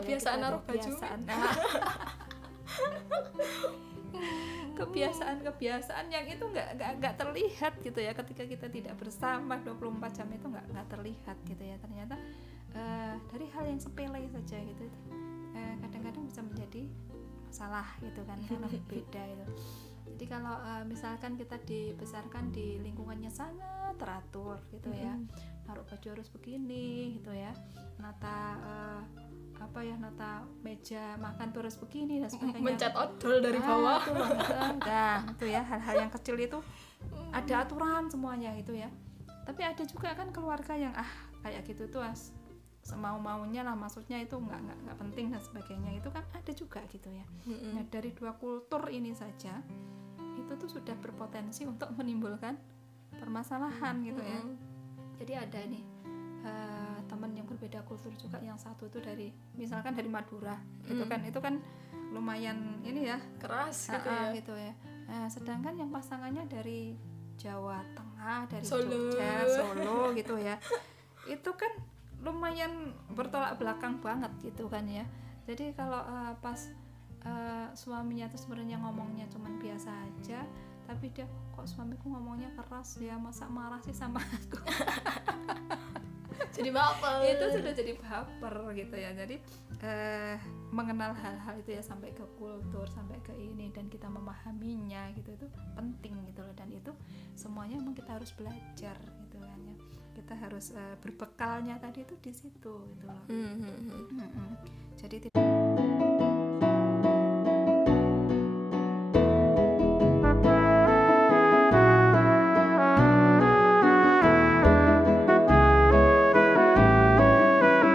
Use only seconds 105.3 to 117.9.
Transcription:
<<
  \new Staff \with { instrumentName = "Trumpet" } { \time 3/4 \key a \major \tempo 4 = 142 r2. | r2. | r2. | r2 r8 d'8 |
e'4 a'4 gis'4 | fis'4 e'4. cis'8 | d'4 gis'4 fis'4 | e'4 d'4 r8 fis'8 |
gis'4 cis''4 b'8 fis'8 | g'4 cis''4 b'8 e'8 | }
  \new Staff \with { instrumentName = "Nylon-string guitar" } { \time 3/4 \key a \major <a, e b cis' e'>4 <e b cis' e'>8 <b cis' e'>8 <e b cis' e'>4 | <ais, fis ais cis' e'>4 <fis ais cis' e'>4 <fis ais cis' e'>8 <ais cis' e'>8 | <b, fis b d' fis'>4 <fis b d' fis'>4 <fis b d' fis'>4 | <e, b, e a b e'>4 <e gis b e'>8 <e gis b e'>8 <e gis b e'>4 |
<a, e b cis' e'>4 <e b cis' e'>8 <b cis' e'>8 <e b cis' e'>8 <b cis' e'>8 | <ais, fis ais cis' e'>4 <fis ais cis' e'>4 <fis ais cis' e'>4 | <b, fis b d' fis'>4 <fis b d' fis'>4 <fis b d' fis'>8 <b d' fis'>8 | <e, b, e a b e'>4 <e gis b e'>8 <e gis b e'>8 <e gis b e'>8 <e gis b e'>8 |
<cis e gis b e'>4 <e gis b e'>4 <e gis b e'>8 <gis b e'>8 | <a, e g cis' e'>4 <e g cis' e'>8 <g cis' e'>8 <e g cis' e'>8 <g cis' e'>8 | }
  \new Staff \with { instrumentName = "Upright bass" } { \clef bass \time 3/4 \key a \major r2. | r2. | b,,2 r4 | e,4 e,8 e,,8 fis,,8 gis,,8 |
a,,2 r4 | ais,,2 r4 | b,,2 r4 | e,4 e,2 |
cis,2 r4 | a,,2 r4 | }
>>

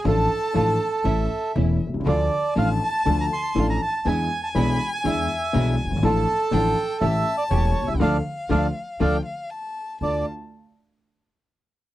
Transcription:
<<
  \new Staff \with { instrumentName = "Violin" } { \time 4/4 \key d \minor \tempo 4 = 121 a''2 e''4. r8 | a''1 | gis''1 | a''4 g''4 a''2 |
f''2 g''8 f''8 a''4 | a''8 r2. r8 | }
  \new Staff \with { instrumentName = "Bandoneon" } { \time 4/4 \key d \minor a'2. r4 | d''4 f''8 a''8. bes''16 c'''8. bes''16 a''8 | gis''8. a''16 b''8. gis''16 e''4. r8 | a'2 e''8. d''16 cis''8. e''16 |
<a' d'' f''>8 r8 <a' d'' f''>8 r8 <a' d'' f''>8 r4. | d''8 r2. r8 | }
  \new Staff \with { instrumentName = "String section" } { \time 4/4 \key d \minor <a d' f'>8 r8 <a d' f'>8 r8 <a cis' e'>8 r8 <a cis' e'>8 r8 | <a d' f'>8 r8 <a d' f'>8 r8 <a d' f'>8 r8 <a d' f'>8 r8 | <gis d' e'>8 r8 <gis d' e'>8 r8 <gis d' e'>8 r8 <gis d' e'>8 r8 | <a d' f'>8 r8 <a d' f'>8 r8 <a cis' g'>8 r8 <a cis' g'>8 r8 |
<a d' f'>8 r8 <a d' f'>8 r8 <a d' f'>8 r4. | <a d' f'>8 r2. r8 | }
  \new Staff \with { instrumentName = "Upright piano" } { \clef bass \time 4/4 \key d \minor <a,, a, f a d' a'>8 r8 <a,, a, f a d' a'>8 r8 <a,, a, e a cis' a'>8 r8 <e,, e, e a cis' a'>8 r32 b,,32 c,32 cis,32 | <d, d f a d' a'>8 r8 <a,, a, f a d' a'>8 r8 <d, d f a d' a'>8 r8 <a,, a, f a d' a'>8 r8 | <e, e b d' gis'>8 r8 <b,, b, e b d' gis'>8 r8 <e, e b d' gis'>8 r8 <b,, b, e b d' gis'>8 r32 fis,,32 g,,32 gis,,32 | <a,, a, f a d' a'>8 r8 <a,, a, f a d' a'>8 r8 <a,, a, e a cis' g'>8 r8 <e,, e, e a cis' g'>8 r32 b,,32 c,32 cis,32 |
<d f a>8 r8 <d f a>8 r8 <d f a>8 r4. | <d, a d' f'>8 r2. r8 | }
  \new Staff \with { instrumentName = "Upright bass" } { \clef bass \time 4/4 \key d \minor a,,16. r8 r32 a,,16. r8 r32 a,,16. r8 r32 e,,16. r16 b,,32 c,32 cis,32 | d,16. r8 r32 a,,16. r8 r32 d,16. r8 r32 a,,16. r8 r32 | e,16. r8 r32 b,,16. r8 r32 e,16. r8 r32 b,,16. r16 fis,,32 g,,32 gis,,32 | a,,16. r8 r32 a,,16. r8 r32 a,,16. r8 r32 e,,16. r16 b,,32 c,32 cis,32 |
d,16. r8 r32 d,16. r8 r32 d,16. r4. r32 | d,8 r2. r8 | }
>>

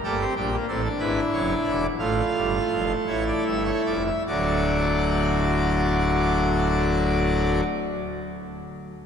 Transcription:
<<
  \new Staff \with { instrumentName = "Pipe organ" } { \time 6/8 \key a \phrygian \tempo 4. = 50 << { a'8 g'8 a'8 b'8 cis''8 d''8 | f''4. cis''16 d''16 e''16 cis''16 d''16 e''16 | <fis d' d''>2.~ | <fis d' d''>2. | } \\ { g'4. e'4. | f'4. e'4. | fis'2.~ | fis'2. | } >> }
  \new Staff \with { instrumentName = "Pipe organ" } { \clef bass \time 6/8 \key a \phrygian << { bes16 c'16 d'16 bes16 c'16 d'4.~ d'16 | a2. | a2.~ | a2. | } \\ { <g,, g,>8 <bes,, bes,>8 <a,, a,>8 <gis,, gis,>8 <fis,, fis,>8 <e,, e,>8 | <a,, a,>8 <g,, g,>8 <f,, f,>8 <a,, a,>8 <g,, g,>8 <f,, f,>8 | <d,, d,>2.~ | <d,, d,>2. | } >> }
>>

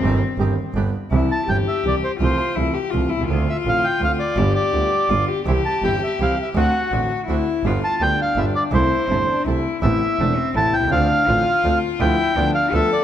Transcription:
<<
  \new Staff \with { instrumentName = "Bandoneon" } { \time 3/4 \key c \minor \tempo 4 = 166 r2. | \key c \major r8 a''8 g''8 e''8 d''8 c''8 | c''4 r2 | r8 e''8 f''8 g''8 f''8 d''8~ |
d''8 d''2 r8 | r8 a''8 g''8 e''8 f''8 e''8 | fis''4 r2 | r8 a''8 g''8 f''8 e''8 d''8 |
c''2 r4 | \key a \minor e''2 a''8 g''8 | f''2~ f''8 r8 | g''4. f''8 e''8 d''8 | }
  \new Staff \with { instrumentName = "Cello" } { \time 3/4 \key c \minor c'2 r4 | \key c \major e'4 g'2 | f'4 e'8 g'8 f'8 e'8 | f'2. |
g'2 f'8 g'8 | g'2. | fis'2 e'4 | f'4 d'2 |
e'4 c'8 d'8 e'4 | \key a \minor e'4 d'8 c'8 e'4 | d'4 f'2 | e'4 d'4 a'4 | }
  \new Staff \with { instrumentName = "Bandoneon" } { \time 3/4 \key c \minor <c' ees' g'>8 r8 <c' ees' g'>8 r8 <b d' g'>8 r8 | \key c \major r2. | r2. | r2. |
r2. | <c' e' g'>8 r8 <c' e' g'>8 r8 <c' e' g'>8 r8 | <c' d' fis'>8 r8 <c' d' fis'>8 r8 <c' d' fis'>8 r8 | <b f' g'>8 r8 <b f' g'>8 r8 <b f' g'>8 r8 |
<c' e' a'>8 r8 <c' e' a'>8 r8 <c' e' a'>8 r8 | \key a \minor <b c' a'>8 r8 <b c' a'>8 r8 <b c' a'>8 r8 | <c' d' f'>8 r8 <c' d' f'>8 r8 <c' d' f'>8 r8 | <b d' f'>8 r8 <b d' f'>8 r8 <b d' f'>8 r8 | }
  \new Staff \with { instrumentName = "Grand piano" } { \clef bass \time 3/4 \key c \minor <g,, g, ees g c' g'>8 r8 <g,, g, ees g c' g'>8 r8 <g,, g, d g b g'>8 r8 | \key c \major <c, c e g c' g'>8 r8 <g,, g, e g c' g'>8 r8 <c, c e g c' g'>8 r8 | <c, c e a c' f'>8 r8 <c, c e a c' f'>8 r8 <c, c e a c' f'>8 r32 b,,32 c,32 des,32 | <d, d a c' f'>8 r8 <a,, a, d a c' f'>8 r8 <d, d a c' f'>8 r8 |
<g,, g, d g b f'>8 r8 <d, d g b f'>8 r8 <g,, g, d g b f'>8 r8 | <c, c e g c' g'>8 r8 <g,, g, e g c' g'>8 r8 <c, c e g c' g'>8 r8 | <d, d a c' fis'>8 r8 <a,, a, d a c' fis'>8 r8 <d, d a c' fis'>8 r8 | <g,, g, d g b f'>8 r8 <d, d g b f'>8 r8 <g,, g, d g b f'>8 r8 |
<c, c g a e'>8 r8 <g,, g, c g a e'>8 r8 <c, c g a e'>8 r8 | \key a \minor <a,, a, c a b e'>8 r8 <e,, e, c a b e'>8 r8 <a,, a, c a b e'>8 r32 b,,32 c,32 cis,32 | <d, d a c' f'>8 r8 <a,, a, d a c' f'>8 r8 <d, d a c' f'>8 r8 | <d, d f b f'>8 r8 <d, d f b f'>8 r8 <d, d f b f'>8 r8 | }
  \new Staff \with { instrumentName = "Double bass" } { \clef bass \time 3/4 \key c \minor g,,8 r8 g,,8 r8 g,,8 r8 | \key c \major c,8 r8 g,,8 r8 c,8 r8 | c,8 r8 c,8 r8 c,8 c,8 | d,8 r8 a,,8 r8 d,8 r8 |
g,,8 r8 d,8 r8 g,,8 r8 | c,8 r8 g,,8 r8 c,8 r8 | d,8 r8 a,,8 r8 d,8 r8 | g,,8 r8 d,8 r8 g,,8 r8 |
c,8 r8 g,,8 r8 c,8 r8 | \key a \minor a,,8 r8 e,,8 r8 a,,8 c,8 | d,8 r8 a,,8 r8 d,8 r8 | d,8 r8 d,8 r8 d,8 r8 | }
>>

